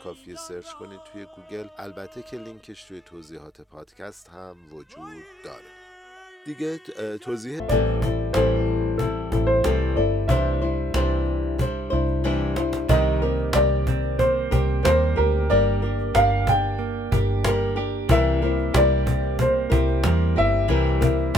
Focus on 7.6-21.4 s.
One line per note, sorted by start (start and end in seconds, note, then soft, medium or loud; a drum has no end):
7.60 7.70 A3 soft
7.60 7.70 C4 soft
7.60 7.71 F4 soft
7.60 7.70 A4 soft
7.60 7.71 E5 medium
7.69 8.31 A1 medium
7.69 8.03 A2 medium
7.69 8.03 E3 medium
7.69 8.03 G3 medium
7.69 8.03 C4 medium
7.69 8.03 E4 medium
7.69 8.02 A4 medium
7.69 8.36 D5 medium
7.69 cajon bass medium
8.02 8.34 G3 soft
8.02 8.35 C4 soft
8.02 8.35 E4 soft
8.02 8.35 A4 soft
8.02 cajon bass medium
8.33 9.29 A1 medium
8.33 9.00 A2 medium
8.33 9.64 E3 medium
8.33 8.99 G3 medium
8.33 8.99 C4 medium
8.33 9.01 E4 medium
8.33 9.01 A4 medium
8.33 9.01 C5 medium
8.33 cajon slap loud
8.66 cajon slap soft
8.98 9.32 G3 medium
8.98 9.32 C4 medium
8.98 9.49 A4 medium
8.98 cajon bass medium
9.02 9.31 E4 medium
9.02 9.31 A4 medium
9.32 9.62 A1 medium
9.32 9.63 G3 soft
9.32 9.64 C4 soft
9.32 9.65 E4 soft
9.32 9.64 A4 soft
9.32 cajon bass medium
9.47 9.93 C5 medium
9.64 9.95 C2 medium
9.64 9.97 A2 medium
9.64 9.97 E3 medium
9.64 9.97 G3 medium
9.64 9.97 C4 medium
9.64 9.96 E4 medium
9.64 9.95 A4 medium
9.64 cajon slap medium
9.96 10.27 G1 medium
9.96 10.29 C4 soft
9.96 10.30 E4 soft
9.96 10.30 A4 soft
9.96 10.30 D5 medium
9.96 cajon slap soft
10.00 10.29 G3 soft
10.28 10.91 C2 medium
10.28 10.62 C3 medium
10.28 10.62 E3 medium
10.28 10.63 G3 medium
10.28 10.62 D4 medium
10.28 10.61 E4 medium
10.28 10.60 C5 medium
10.28 12.20 E5 medium
10.28 cajon bass medium
10.61 10.94 G3 soft
10.61 10.95 D4 soft
10.61 10.95 E4 soft
10.61 10.95 C5 soft
10.61 cajon slap soft
10.78 cajon slap soft
10.94 11.88 C2 medium
10.94 11.60 C3 medium
10.94 11.60 E3 medium
10.94 11.58 G3 medium
10.94 11.59 D4 medium
10.94 11.59 E4 medium
10.94 11.61 C5 medium
10.94 cajon slap loud
11.26 cajon slap soft
11.44 cajon slap soft
11.58 11.92 G3 medium
11.58 11.91 D4 medium
11.58 11.91 E4 medium
11.58 11.89 C5 medium
11.58 cajon bass medium
11.90 12.86 C2 medium
11.90 12.23 G3 soft
11.90 12.24 D4 soft
11.90 12.24 E4 soft
11.90 12.24 C5 medium
11.90 cajon slap soft
12.08 cajon slap soft
12.24 12.57 C3 medium
12.24 12.57 E3 medium
12.24 12.57 G3 medium
12.24 12.57 D4 medium
12.24 12.56 E4 medium
12.24 12.55 C5 medium
12.24 cajon slap soft
12.56 12.88 G3 soft
12.56 12.90 D4 soft
12.56 12.89 E4 soft
12.56 12.89 C5 soft
12.56 cajon slap medium
12.73 cajon slap medium
12.88 13.51 C2 medium
12.88 13.22 C3 medium
12.88 13.22 D#3 medium
12.88 15.50 D#3 medium
12.88 13.22 G3 medium
12.88 13.23 C4 medium
12.88 13.22 G4 medium
12.88 13.21 A#4 medium
12.88 13.57 D#5 medium
12.88 cajon bass loud
13.21 13.54 G3 soft
13.21 14.19 A#3 medium
13.21 13.54 C4 soft
13.21 13.55 G4 soft
13.21 13.55 A#4 soft
13.21 cajon slap soft
13.38 cajon slap soft
13.53 14.49 C2 medium
13.53 14.54 G3 medium
13.53 14.53 C4 medium
13.53 14.52 G4 medium
13.53 14.22 D5 medium
13.53 cajon slap loud
13.57 14.51 A#4 medium
13.87 15.57 C4 medium
13.87 cajon bass medium
14.19 14.83 A#3 medium
14.19 14.83 C5 medium
14.19 cajon bass medium
14.51 14.83 C2 medium
14.51 14.82 G3 soft
14.51 14.83 C4 soft
14.51 15.17 G4 medium
14.51 14.84 G4 soft
14.51 14.84 A#4 medium
14.51 cajon bass medium
14.83 15.15 D#2 medium
14.83 15.17 G3 medium
14.83 15.49 A#3 medium
14.83 15.17 C4 medium
14.83 15.16 G4 medium
14.83 15.15 A#4 medium
14.83 15.18 C5 medium
14.83 cajon slap loud
15.16 15.48 D2 medium
15.16 15.49 G3 soft
15.16 15.50 C4 soft
15.16 15.49 G4 soft
15.16 16.14 G4 medium
15.16 15.49 A#4 medium
15.16 15.51 A#4 medium
15.16 cajon slap soft
15.50 16.12 G1 medium
15.50 15.82 G3 medium
15.50 15.82 A#3 medium
15.50 15.83 D4 medium
15.50 15.83 G4 medium
15.50 15.81 A#4 medium
15.50 16.17 D5 medium
15.50 cajon slap soft
15.82 16.78 A#3 soft
15.82 16.15 D4 soft
15.82 16.15 G4 medium
15.82 16.15 A#4 soft
15.82 cajon slap soft
15.99 cajon slap soft
16.14 17.09 G1 medium
16.14 17.44 G3 medium
16.14 17.13 D4 medium
16.14 17.12 G4 medium
16.14 17.14 G4 medium
16.14 17.13 A#4 medium
16.14 16.49 F5 medium
16.14 cajon slap loud
16.47 18.16 D4 medium
16.47 17.09 G5 loud
16.47 cajon bass medium
16.64 cajon slap soft
16.79 17.45 A#3 medium
16.79 cajon slap soft
17.12 18.06 G1 medium
17.12 17.77 G4 medium
17.12 17.45 G4 soft
17.12 17.45 A#4 soft
17.12 cajon bass medium
17.16 17.45 D4 soft
17.44 17.77 G3 medium
17.44 18.42 A#3 medium
17.44 17.77 D4 medium
17.44 17.76 G4 medium
17.44 17.75 A#4 medium
17.44 cajon slap loud
17.76 18.10 D4 soft
17.76 18.74 G4 medium
17.76 18.10 G4 soft
17.76 18.09 A#4 medium
17.76 cajon slap soft
18.09 18.71 C2 medium
18.09 18.42 C3 medium
18.09 18.42 E3 medium
18.09 20.68 E3 medium
18.09 18.42 G3 medium
18.09 18.43 C4 medium
18.09 18.42 E4 medium
18.09 18.41 A#4 medium
18.09 18.78 E5 loud
18.09 cajon bass loud
18.42 18.73 G3 soft
18.42 19.38 A#3 medium
18.42 18.74 C4 soft
18.42 18.74 E4 soft
18.42 18.75 A#4 soft
18.42 cajon slap soft
18.58 cajon slap soft
18.74 19.68 C2 medium
18.74 19.73 G3 medium
18.74 19.72 C4 medium
18.74 19.70 E4 medium
18.74 19.72 G4 medium
18.74 19.69 A#4 medium
18.74 19.37 D5 loud
18.74 cajon slap loud
19.06 21.38 C4 medium
19.06 cajon bass medium
19.23 cajon slap soft
19.39 20.03 A#3 medium
19.39 20.41 C5 medium
19.39 cajon bass medium
19.70 20.02 C2 medium
19.70 20.02 G3 soft
19.70 20.03 C4 soft
19.70 20.04 E4 soft
19.70 20.37 G4 medium
19.70 20.04 A#4 medium
19.70 cajon bass medium
19.88 cajon slap soft
20.03 20.35 E2 medium
20.03 20.37 G3 medium
20.03 21.01 A#3 medium
20.03 20.36 C4 medium
20.03 20.36 E4 medium
20.03 20.35 A#4 medium
20.03 cajon slap loud
20.36 20.68 G1 medium
20.36 20.67 G3 soft
20.36 20.67 C4 soft
20.36 20.69 E4 soft
20.36 21.35 G4 medium
20.36 20.69 A#4 soft
20.36 21.38 E5 loud
20.36 cajon slap soft
20.68 21.31 C2 loud
20.68 21.02 C3 medium
20.68 21.02 E3 medium
20.68 21.38 E3 medium
20.68 21.02 G3 medium
20.68 21.01 C4 medium
20.68 21.00 E4 medium
20.68 21.00 A#4 medium
20.68 cajon slap soft
21.01 21.33 G3 soft
21.01 21.38 A#3 medium
21.01 21.34 C4 soft
21.01 21.35 E4 soft
21.01 21.34 A#4 medium
21.01 cajon bass loud
21.19 cajon slap soft
21.34 21.38 G3 medium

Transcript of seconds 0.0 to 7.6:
کافی سرچ کنید توی گوگل. البته که لینکش توی توضیحات پادکست هم وجود داره. دیگه توضیح